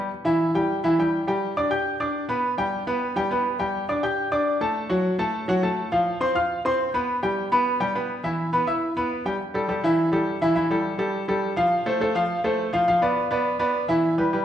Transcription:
upright piano
0.25 E3 E4 E5
0.55 G3 G4 G5
0.84 E3 E4 E5
0.99 G3 G4 G5
1.27 G3 G4 G5
1.57 D4 D5 D6
1.70 G4 G5 G6
2.00 D4 D5 D6
2.29 B3 B4 B5
2.58 G3 G4 G5
2.87 B3 B4 B5
3.16 G3 G4 G5
3.31 B3 B4 B5
3.59 G3 G4 G5
3.89 D4 D5 D6
4.03 G4 G5 G6
4.32 D4 D5 D6
4.61 A3 A4 A5
4.90 F#3 F#4 F#5
5.19 A3 A4 A5
5.48 F#3 F#4 F#5
5.63 A3 A4 A5
5.92 F3 F4 F5
6.21 C4 C5 C6
6.35 F4 F5 F6
6.65 C4 C5 C6
6.94 B3 B4 B5
7.23 G3 G4 G5
7.52 B3 B4 B5
7.80 G3 G4 G5
7.95 B3 B4 B5
8.23 E3 E4 E5
8.53 B3 B4 B5
8.67 E4 E5 E6
8.97 B3 B4 B5
9.25 G3 G4 G5
9.54 G3 G4 A4
9.68 G3 G4 A4
9.84 E3 E4 E5
10.12 G3 G4 A4
10.41 E3 E4 E5
10.55 E3 E4 E5
10.70 G3 G4 A4
10.98 G3 G4 A4
11.28 G3 G4 A4
11.56 F3 F4 F5
11.86 A3 A4 C5
12.00 A3 A4 C5
12.15 F3 F4 F5
12.44 A3 A4 C5
12.73 F3 F4 F5
12.88 F3 F4 F5
13.02 B3 B4 D5
13.31 B3 B4 D5
13.59 B3 B4 D5
13.88 E3 E4 E5
14.18 G3 G4 B4
14.33 G3 G4 B4

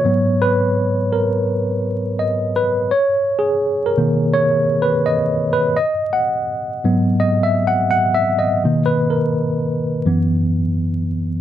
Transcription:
tine electric piano
Already playing: C#5
0.04 G#2 F#3 B3
0.42 B4
1.13 A#4
2.19 D#5
2.56 B4
2.91 C#5
3.39 G#4
3.86 A#4
3.97 B2 D#3 A#3
4.34 C#5
4.82 B4
5.06 D#5
5.53 B4
5.77 D#5
6.13 F#5
6.84 G#2 F#3 B3
7.20 D#5
7.43 E5
7.67 F#5
7.91 F#5
8.14 E5
8.39 D#5
8.64 B2 D#3 A#3
8.86 B4
9.10 A#4
10.06 F#2 E3 B3

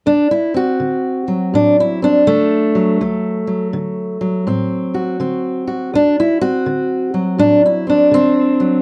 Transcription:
steel-string acoustic guitar
0.06 D2 D4
0.31 E4
0.54 C4 F#4
0.80 D3
1.28 F#3
1.54 A2 D4
1.80 E4
2.02 C4 D4
2.27 D3 A3
2.75 F#3
3.01 D2 F#3
3.47 F#3
3.73 D3
4.21 F#3
4.47 A2 C4
4.94 F#4
5.20 D3 C4
5.67 F#4
5.94 D2 D4
6.20 E4
6.41 C4 F#4
6.66 D3
7.14 F#3
7.38 A2 D4
7.66 E4
7.87 C4 D4
8.11 D3 C4
8.60 F#3

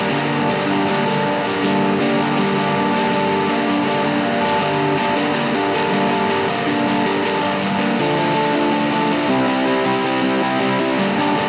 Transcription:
overdriven electric guitar
Already playing: G3 A#3 D4
0.10 G2 D3 G3 A#3 D4
0.49 G2 D3 G3 A#3
0.54 D4
0.66 A#3 D4
0.71 G3
0.86 D3 G3 A#3
0.91 D4
1.06 G3 A#3 D4
1.43 G3 A#3 D4
1.63 G2 D3 G3 A#3
1.67 D4
1.99 G2 D3 G3 A#3
2.04 D4
2.17 A#3 D4
2.22 G3
2.37 D3 G3 A#3
2.41 D4
2.55 G3 A#3 D4
2.92 G3 A#3 D4
3.11 G2 D3 G3 A#3 D4
3.47 G2 D3 G3
3.51 A#3 D4
3.66 G3 A#3 D4
3.83 D3 G3 A#3
3.88 D4
4.04 G3 A#3 D4
4.41 A#3 D4
4.46 G3
4.59 G2 D3 G3 A#3
4.63 D4
4.97 G2 D3 G3 A#3 D4
5.15 G2 D3 G3 A#3 D4
5.33 G2 D3 G3 A#3 D4
5.53 G2 D3 G3 A#3 D4
5.74 G2 D3 G3 A#3 D4
5.91 G2 D3 G3 A#3 D4
6.09 G2 D3 G3 A#3 D4
6.29 G2 D3 G3 A#3 D4
6.48 G2 D3 G3 A#3 D4
6.67 G2 D3 G3 A#3 D4
6.87 G2 D3 G3 A#3 D4
7.04 G2 D3 G3 A#3 D4
7.24 G2 D3 G3 A#3 D4
7.39 G2 D3 G3 A#3
7.43 D4
7.61 G2 D3 G3 A#3 D4
7.78 G2 D3 G3 A#3 D4
7.99 D3 F3 A3 D4
8.16 D3 F3 A3 D4
8.34 D3 F3 A3 D4
8.53 D3 F3 A3 D4
8.71 D3 F3 A3 D4
8.92 D3 F3 A3 D4
9.11 D3 F3 A3 D4
9.28 C3 G3 C4 E4
9.47 C3 G3 C4 E4
9.65 C3 G3 C4 E4
9.85 C3 G3 C4 E4
10.03 C3 G3 C4 E4
10.22 C3 G3 C4 E4
10.42 C3 G3 C4 E4
10.60 C3 G3 C4 E4
10.79 C3 G3 C4 E4
10.97 G2 D3 G3 A#3 D4
11.17 G2 D3 G3 A#3 D4
11.35 G2 D3 G3 A#3 D4

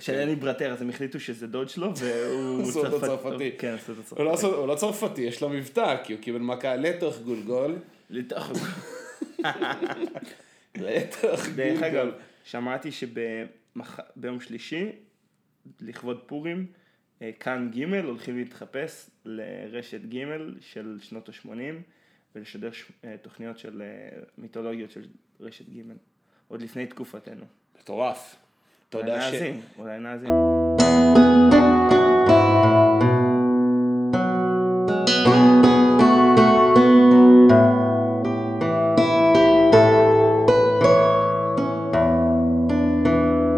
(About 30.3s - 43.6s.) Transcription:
steel-string acoustic guitar
Already playing: E2 E3 E4
30.78 E2 B3 G#4
31.15 B3 G#4
31.51 D4 F#4
31.89 F#2 D4 F#4
32.26 G#2 E4
32.63 A2
33.01 B2
34.13 F#3
34.88 G#3
35.07 B3
35.25 B2 B3 G#4
35.63 B3 G#4
35.99 A3 F#4
36.37 A3 F#4
36.76 B3
37.11 F#3
37.49 A2
38.24 G4
38.61 E3
38.97 E4
39.35 G4
39.72 A2 A4
40.48 B4
40.81 E3 C#5
41.57 C#4
41.93 E2
42.69 D4
43.05 E3

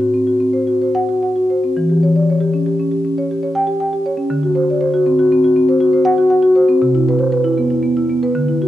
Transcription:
marimba
Already playing: A2
0.01 F#4
0.14 C4
0.27 F#4
0.40 C4
0.53 C5
0.67 F#4
0.82 C5
0.95 F#5
1.09 F#4
1.23 F#5
1.36 F#4
1.50 C5
1.64 C4
1.77 E3
1.90 G4
2.03 C#5
2.16 D5
2.30 C#5
2.41 G4
2.54 C#4
2.66 G4
2.80 C#4
2.91 G4
3.05 C#4
3.18 C#5
3.31 G4
3.43 C#5
3.55 G5
3.67 G4
3.80 G5
3.93 G4
4.06 C#5
4.17 C#4
4.30 D3
4.43 F#4
4.55 C5
4.70 D5
4.81 C5
4.94 F#4
5.06 C4
5.19 F#4
5.32 C4
5.44 F#4
5.56 C4
5.69 C5
5.80 F#4
5.93 C5
6.05 F#5
6.18 F#4
6.30 F#5
6.42 F#4
6.56 C5
6.69 C4
6.82 C3
6.95 E4
7.09 B4
7.19 C5
7.32 B4
7.44 E4
7.58 B3
7.70 E4
7.83 B3
7.97 E4
8.10 B3
8.23 B4
8.35 D3
8.48 E4
8.62 F#4

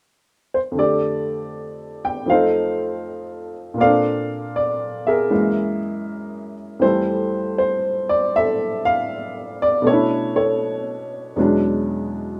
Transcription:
upright piano
0.54 C5
0.71 F2 D3
0.78 A3 G4 A4 D5
2.05 G5
2.26 F2 F3 F5
2.30 A3 D#4 A4 C5
3.74 A#2 A#3
3.80 C4 A4 D5 F5
3.85 D4
4.56 D5
5.07 G#4 A#4 E5
5.30 F#2 E3 G#3 A#3
6.79 F2 E3 G3 C5
6.84 A3 A4
7.58 C5
8.09 D5
8.36 A4 E5
8.85 F5
9.62 D5
9.82 B2 A3
9.87 C#4 D4 A4 C#5
9.93 E4
10.36 A4 C#5
11.36 E2 B2 F#3 G#3 C#4
11.41 D4

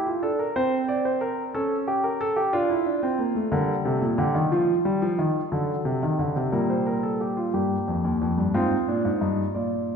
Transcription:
grand piano
Already playing: E4
0.07 F4
0.23 D4 A4
0.39 A#4
0.56 C4 C5
0.88 D5
1.05 C5
1.21 A#4
1.54 C#4 A4
1.88 G4
2.04 A#4
2.21 A4
2.36 G4
2.53 D4 F4
2.70 E4
2.86 D4
3.03 C4
3.19 A#3
3.35 A3
3.52 D3 G3 A#4
3.85 C3 A4
4.01 A#2
4.18 D3 G4
4.35 D#3
4.52 F3 F4
4.85 G3
5.02 F3
5.19 D#3
5.52 D3 F#3 A4
5.85 C3
6.03 D#3
6.19 D3
6.36 C3
6.52 A#2 G3 A#4
6.70 C5
6.86 A#4
7.03 A4
7.21 G4
7.37 F4
7.54 G2 A#3 G4
7.88 F2
8.04 D#2
8.21 F2
8.38 G2
8.54 G#2 C4 F4
8.88 A#2 D4
9.05 G#2
9.21 G2 D#4
9.55 A#2 F4 D5

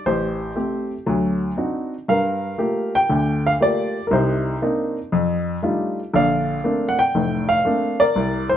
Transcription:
grand piano
0.06 A1 G4 C5
0.56 A3 C4 G4
1.06 D2 F#3
1.57 C4 D4 D#4 F#4
2.08 G2 A#4 F5
2.58 A3 A#3 F4 G4
2.95 G5
3.09 D2 D3
3.47 F5
3.60 A3 A#3 F4 G4 D5
4.07 C2 C3 A#4
4.13 D#4 C5
4.62 A#3 C4 D4 D#4
5.12 F2
5.63 G3 A3 D4 D#4 F4
6.13 A#1 D3 D5 F5
6.64 A3 A#3 C4 D4
6.89 F#5
6.99 G5
7.15 F1 A2
7.49 F5
7.65 A3 A#3 C4 D4
8.00 A#4 D5
8.16 C2
8.49 C5

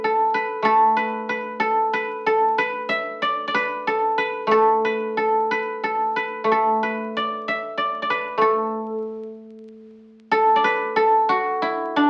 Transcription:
guzheng
Already playing: A3 B4
0.04 A4
0.34 B4
0.62 A3 A4
0.97 B4
1.29 B4
1.60 A4
1.93 B4
2.26 A4
2.58 B4
2.89 E5
3.22 D5
3.48 D5
3.54 B4
3.87 A4
4.18 B4
4.47 A3
4.51 A4
4.85 B4
5.17 A4
5.51 B4
5.84 A4
6.16 B4
6.44 A3
6.52 A4
6.83 B4
7.17 D5
7.48 E5
7.78 D5
8.02 D5
8.10 B4
8.38 A3 A4
10.31 A4
10.56 D5
10.64 B4
10.96 A4
11.29 F#4
11.62 E4
11.96 D4

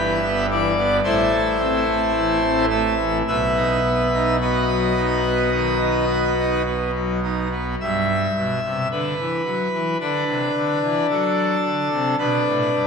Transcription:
pipe organ
Already playing: G1 G2 E3 G4 B4 E5
0.22 B3
0.50 E3 D5
0.77 B3
1.04 A1 A2 E4 A4 C5
1.32 A3
1.60 C4
1.87 A3
2.14 E3
2.41 C4
2.70 A3 E5
2.99 E3
3.27 B1 B2 B4 E5
3.56 D#4
3.85 B3
4.14 D#4
4.41 B3 F#4 B4 D#5
4.69 F#3
4.97 D#4
5.25 B3
5.52 D#3
5.80 D#4
6.09 B3
6.39 D#4
6.66 B3
6.95 F#3
7.23 D#4
7.51 B3
7.81 G2 E5
8.36 B2
8.64 C3
8.91 D3 B4
9.19 E3
9.45 F#3
9.73 E3
10.00 D3 D4 B4
10.28 C3
10.55 D3
10.82 E3
11.10 F#3 A4
11.65 D3
11.92 C3
12.18 B2 D4 B4
12.46 A2
12.73 G2

